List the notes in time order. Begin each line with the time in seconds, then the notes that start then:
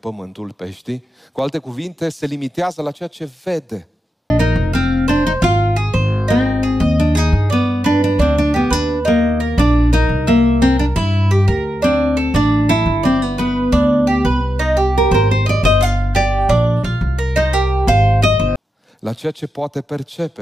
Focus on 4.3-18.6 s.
Already playing: A#1
4.39 D#4 A#4
4.56 F1
4.73 C4 F5
5.08 D4 C5
5.27 D#4
5.42 G#1 F4
5.76 G#4
5.94 G#1 C5
6.28 C4 D#4
6.63 G#4
6.80 D#2 D#5
7.00 D4
7.15 D#4 G#4
7.33 G2
7.50 B3 D5
7.84 D4 B4
8.04 D4
8.19 D2 C4 D4
8.38 D4
8.54 B3 G4
8.70 D#2 D4 B4
9.05 A#3 D#4
9.40 A#4
9.58 A#1 D4 D5
9.93 D#4 A#4
10.09 C2
10.27 A#3 E5
10.62 C4 A#4
10.79 D4
10.96 G2 E4
11.31 G4
11.48 D2 A#4
11.82 C4 D4
12.17 A4
12.34 A1 D4 D5
12.69 E4 A4
12.86 G1
13.03 C4 D5
13.22 B3
13.38 B3 B4
13.72 D2 D4
14.07 G4
14.25 C2 B4
14.59 D#4
14.77 G4
14.98 A#4
15.11 G#1 A#4 C5
15.31 C5
15.46 D5 D#5
15.63 G1 C5 D#5
15.81 F4 F5
16.15 G4 D5
16.49 A#1 D4
16.83 A#1 F4
17.01 C2
17.18 A#4
17.36 D#4 C5
17.53 G4 A#4
17.87 G#1 C5 F5
18.22 D#5
18.39 G1 C5